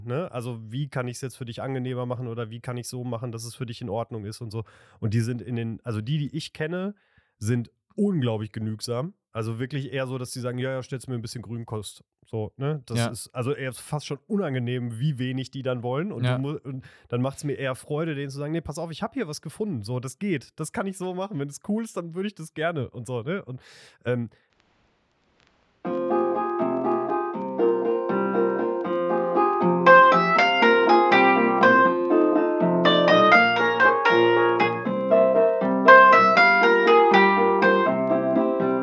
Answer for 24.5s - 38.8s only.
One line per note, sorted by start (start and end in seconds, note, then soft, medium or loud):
25.85 26.34 F1 medium
25.85 26.34 F3 soft
26.10 26.33 F4 soft
26.10 26.34 G4 soft
26.10 26.34 G#4 soft
26.34 26.75 F4 soft
26.34 26.75 G4 soft
26.34 26.75 G#4 soft
26.59 27.09 F1 medium
26.59 27.08 C3 medium
26.84 27.07 F4 soft
26.84 27.07 G4 soft
26.84 27.08 G#4 soft
27.08 27.28 F4 soft
27.08 27.28 G4 soft
27.08 27.29 G#4 soft
27.34 27.83 C2 medium
27.34 27.82 C3 medium
27.58 27.83 C4 soft
27.58 27.83 F4 soft
27.58 27.84 A#4 soft
27.85 28.25 C4 soft
27.85 28.24 F4 soft
27.85 28.25 A#4 soft
28.09 28.58 C2 medium
28.09 28.58 G3 medium
28.33 28.57 C4 soft
28.33 28.57 F4 soft
28.33 28.58 A#4 soft
28.58 28.79 C4 soft
28.58 28.79 F4 soft
28.58 28.79 A#4 soft
28.84 29.35 F2 medium
28.84 29.34 F3 medium
29.10 29.33 F4 soft
29.10 29.34 G4 soft
29.10 29.35 G#4 soft
29.35 29.75 F4 soft
29.35 29.76 G4 soft
29.35 29.76 G#4 soft
29.60 30.10 C3 medium
29.60 29.94 F3 medium
29.86 30.10 F4 soft
29.86 30.10 G4 soft
29.86 30.10 G#4 soft
29.86 30.10 C5 medium
30.11 30.28 F3 medium
30.11 30.31 F4 soft
30.11 30.31 G4 soft
30.11 30.31 G#4 soft
30.11 30.35 E5 medium
30.35 30.85 C2 medium
30.35 30.84 C3 medium
30.35 30.61 F5 loud
30.60 30.85 A#3 soft
30.60 30.85 C4 soft
30.60 30.86 F4 soft
30.60 30.85 A#4 medium
30.86 31.26 A#3 soft
30.86 31.26 C4 soft
30.86 31.27 F4 medium
30.86 31.11 G#4 medium
31.11 31.62 C3 medium
31.11 31.59 G3 medium
31.11 31.58 G4 medium
31.36 31.59 A#3 soft
31.36 31.59 C4 soft
31.36 31.60 F4 soft
31.60 31.77 C2 medium
31.60 31.81 A#3 soft
31.60 31.80 C4 soft
31.60 31.81 F4 soft
31.60 31.85 C5 medium
31.85 32.34 F2 medium
31.85 32.34 F3 medium
32.10 32.34 D#4 soft
32.10 32.34 F4 soft
32.10 32.34 A4 soft
32.35 32.75 D#4 soft
32.35 32.75 F4 soft
32.35 32.75 A4 soft
32.60 33.09 C3 medium
32.60 33.12 F3 medium
32.84 33.08 D#4 soft
32.84 33.08 F4 soft
32.84 33.09 A4 soft
32.84 33.07 D5 medium
33.08 33.26 C2 medium
33.08 33.29 D#4 soft
33.08 33.29 F4 soft
33.08 33.30 A4 soft
33.08 33.34 D#5 medium
33.32 33.84 A#1 medium
33.32 33.82 A#3 medium
33.32 33.56 F5 medium
33.56 33.83 G#4 soft
33.56 33.79 A#4 medium
33.56 33.84 A#4 soft
33.56 33.84 C#5 soft
33.80 33.87 C5 medium
33.84 34.25 G#4 soft
33.84 34.25 A#4 soft
33.84 34.26 C#5 medium
34.05 34.55 A#4 medium
34.09 34.62 A#2 medium
34.09 34.59 F3 medium
34.36 34.59 G#4 soft
34.36 34.59 A#4 soft
34.36 34.59 C#5 soft
34.60 34.77 A#1 medium
34.60 34.67 G#4 medium
34.60 34.81 G#4 soft
34.60 34.80 A#4 soft
34.60 34.81 C#5 soft
34.85 35.35 C2 medium
34.85 35.35 C4 medium
35.10 35.33 A#4 soft
35.10 35.34 C5 soft
35.10 35.35 E5 medium
35.35 35.76 A#4 soft
35.35 35.76 C5 soft
35.35 35.77 E5 soft
35.61 36.14 C3 medium
35.61 36.10 G3 medium
35.85 36.10 A#4 soft
35.85 36.10 C5 soft
35.85 36.11 C5 medium
35.85 36.11 E5 medium
36.11 36.29 C2 medium
36.11 36.31 A#4 soft
36.11 36.31 C5 soft
36.11 36.32 E5 soft
36.11 36.35 E5 medium
36.35 36.85 G1 medium
36.35 36.84 G3 medium
36.35 36.63 F5 loud
36.60 36.84 F4 soft
36.60 36.84 G4 soft
36.60 36.85 A#4 soft
36.60 36.86 A#4 medium
36.85 37.26 F4 soft
36.85 37.26 G4 soft
36.85 37.10 G#4 medium
36.85 37.26 A#4 medium
37.11 37.44 G2 medium
37.11 37.60 G3 medium
37.11 37.59 G4 medium
37.37 37.60 F4 soft
37.37 37.61 G4 soft
37.37 37.61 A#4 soft
37.61 37.78 G2 medium
37.61 37.81 F4 soft
37.61 37.81 G4 soft
37.61 37.82 A#4 soft
37.61 37.85 C5 medium
37.86 38.34 C2 medium
37.86 38.34 C3 medium
38.09 38.34 C4 soft
38.09 38.34 E4 soft
38.09 38.35 G4 medium
38.35 38.75 C4 soft
38.35 38.75 E4 soft
38.35 38.76 G4 medium
38.60 38.83 C3 medium
38.60 38.83 G3 medium